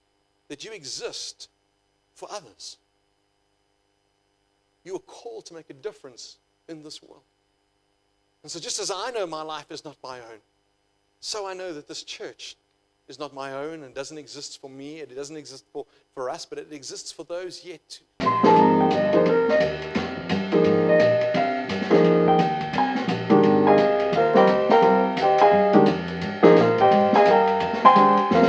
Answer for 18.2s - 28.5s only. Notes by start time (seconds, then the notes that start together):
18.21 A#1, hi-hat pedal, ride
18.26 C6
18.43 F3 A#3 D#4 G#4 A5, snare
18.56 G#1 A#5, ride
18.81 G5
18.91 G1, hi-hat pedal, ride
18.95 D#5
19.13 F3 A#3 D#4 G#4 C5, ride
19.26 C2 A#4, ride
19.48 D#5, snare
19.60 D#2, hi-hat pedal, ride
19.82 ride
19.95 F2, snare, ride
20.17 kick
20.29 G2, hi-hat pedal, ride
20.52 F3 A#3 D#4 G#4, ride
20.64 G#2, ride
20.89 D#5
20.99 A#2, hi-hat pedal, ride
21.20 muted upright bass stroke, ride
21.34 C3 F5, ride
21.68 G2, hi-hat pedal, ride
21.81 snare
21.90 F3 A#3 D#4 G#4, snare, ride
22.03 F2, ride
22.26 G5, kick
22.39 D#2, hi-hat pedal, ride
22.61 kick, ride
22.73 C2, ride
22.78 G#5
22.95 snare
23.07 A#1, hi-hat pedal, ride
23.30 D#3 G#3 D4 G4, ride
23.43 G#1, ride
23.67 G#4 D#5 F5 G#5
23.77 C2, hi-hat pedal, ride
24.00 ride
24.12 D#2 F5, ride
24.16 F4 A#4 C5
24.34 G3 C4 F4 G4 A#4 C5 D#5 G5, snare
24.47 D2, hi-hat pedal, ride
24.69 A#4 F5 G5 A#5, snare
24.82 C2 G3 C4 F4 A#4, ride
25.16 D#2, hi-hat pedal, ride
25.22 G4 C5 D#5 G5
25.38 G#4 D#5 F5 G#5, ride
25.51 G2
25.73 D#3 G#3 D4 G4, ride
25.86 F2, hi-hat pedal, ride
26.08 ride
26.21 G#2, ride
26.43 F3 A#3 D#4 G#4, snare
26.56 A#2, snare, hi-hat pedal, ride
26.61 F4 A#4 C5 F5
26.78 G4 C5 D#5 G5, kick, ride
26.91 G#2, ride
27.13 G#4 D#5 F5 G#5, muted upright bass stroke, snare
27.25 G2, hi-hat pedal, ride
27.30 A#4 F5 G5 A#5
27.47 ride
27.60 F2, ride
27.73 snare
27.84 C5 G5 G#5 C6, snare
27.95 D#2 G#3 D4 G4 C5, hi-hat pedal, ride
28.17 muted upright bass stroke, ride
28.30 F2, snare
28.34 F4 A#4 C5 F5
28.42 snare